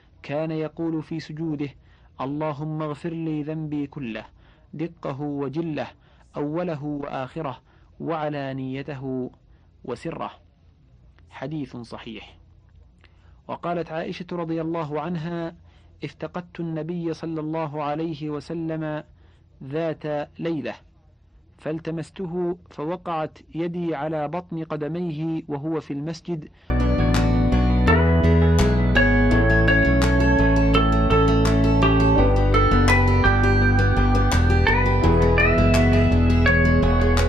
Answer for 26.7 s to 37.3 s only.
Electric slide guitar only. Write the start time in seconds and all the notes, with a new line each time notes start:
Already playing: D5
27.88 B4
28.97 C#5
29.68 C#5
30.75 A4
31.10 A4
31.83 G4
32.54 A4
32.89 B4
33.24 G4
34.67 B4
35.38 E5
36.46 C#5